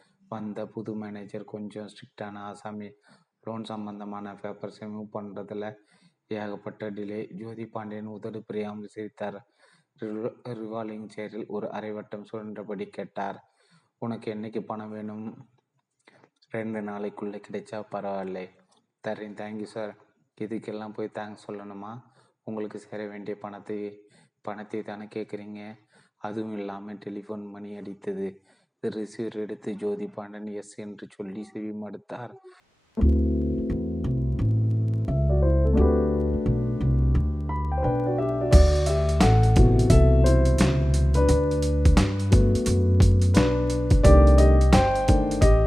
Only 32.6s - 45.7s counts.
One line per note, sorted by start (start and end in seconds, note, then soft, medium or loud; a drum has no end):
32.97 35.71 A3 medium
32.97 35.03 C4 medium
32.97 35.04 E4 medium
33.01 33.55 D2 medium
33.01 35.05 F#4 medium
33.05 35.06 B4 medium
33.58 muted upright bass stroke soft
33.70 34.03 E2 medium
34.04 34.37 C2 medium
34.39 35.04 A1 medium
35.08 35.73 C#2 medium
35.08 35.29 E5 medium
35.29 35.42 F#4 soft
35.29 35.41 D5 medium
35.42 35.64 E4 medium
35.42 35.63 C5 medium
35.65 35.98 C4 soft
35.65 35.97 A4 medium
35.73 38.47 A3 medium
35.73 37.79 D4 medium
35.73 37.80 F#4 medium
35.77 36.31 D2 medium
35.77 37.81 G4 medium
35.81 37.81 B4 medium
36.34 muted upright bass stroke soft
36.46 36.78 B1 medium
36.81 37.13 C2 medium
37.15 37.80 D2 medium
37.49 37.70 B5 medium
37.72 37.82 G5 medium
37.78 37.83 C5 medium
37.82 38.49 B1 medium
37.82 38.49 D4 medium
37.82 38.05 B4 medium
37.82 38.16 G5 medium
38.06 38.18 F#4 medium
38.06 38.18 D5 medium
38.18 38.40 G4 medium
38.18 38.50 E5 medium
38.41 38.52 F#4 soft
38.41 38.50 D5 medium
38.51 39.18 D2 loud
38.51 38.85 F#4 medium
38.51 38.84 D5 medium
38.51 kick loud
38.51 closed hi-hat medium
38.51 crash medium
38.75 closed hi-hat soft
38.86 39.20 G4 medium
38.86 39.22 E5 medium
38.86 closed hi-hat medium
39.09 closed hi-hat soft
39.20 39.87 A1 medium
39.20 39.87 A4 medium
39.20 39.92 F#5 medium
39.20 snare loud
39.20 closed hi-hat medium
39.43 closed hi-hat soft
39.56 41.25 B2 medium
39.56 41.24 C3 medium
39.56 41.25 E3 soft
39.56 41.25 F#3 soft
39.56 kick loud
39.56 closed hi-hat medium
39.79 closed hi-hat soft
39.90 40.56 C2 medium
39.90 40.23 A4 medium
39.90 40.22 E5 medium
39.90 kick medium
39.90 closed hi-hat medium
40.24 41.13 E4 medium
40.24 41.18 C5 medium
40.24 closed hi-hat medium
40.45 closed hi-hat soft
40.58 41.25 C#2 medium
40.58 snare medium
40.58 closed hi-hat medium
40.94 closed hi-hat medium
41.14 43.19 D4 medium
41.14 43.18 B4 medium
41.14 closed hi-hat soft
41.29 41.94 D2 medium
41.29 closed hi-hat medium
41.51 closed hi-hat soft
41.62 closed hi-hat medium
41.85 kick medium
41.85 closed hi-hat soft
41.97 42.51 G2 medium
41.97 snare medium
41.97 closed hi-hat medium
42.20 closed hi-hat soft
42.31 43.31 F#3 medium
42.31 43.31 A3 soft
42.31 43.31 B3 medium
42.31 kick loud
42.31 closed hi-hat medium
42.55 muted upright bass stroke soft
42.55 closed hi-hat medium
42.66 43.32 F#2 medium
42.66 closed hi-hat medium
43.00 kick medium
43.00 closed hi-hat medium
43.22 closed hi-hat medium
43.34 44.01 B1 medium
43.34 44.01 D4 medium
43.34 44.06 B4 medium
43.34 snare loud
43.34 closed hi-hat medium
43.70 closed hi-hat medium
43.90 kick medium
43.90 closed hi-hat soft
44.03 44.70 C2 loud
44.03 44.54 D#3 medium
44.03 44.54 A3 medium
44.03 44.55 D4 medium
44.03 44.37 G4 medium
44.03 44.39 D5 loud
44.03 kick loud
44.03 closed hi-hat medium
44.27 closed hi-hat soft
44.38 44.71 G4 medium
44.38 44.74 D#5 medium
44.38 closed hi-hat medium
44.61 closed hi-hat soft
44.73 45.39 G1 medium
44.73 45.39 C5 medium
44.73 45.38 G5 medium
44.73 snare loud
44.73 closed hi-hat medium
44.95 closed hi-hat soft
45.08 45.39 D#3 soft
45.08 45.39 A3 soft
45.08 45.39 D4 medium
45.08 kick medium
45.08 closed hi-hat medium
45.31 closed hi-hat medium
45.41 45.67 A1 medium
45.41 45.67 G4 medium
45.41 45.67 D#5 medium
45.41 kick medium
45.41 closed hi-hat medium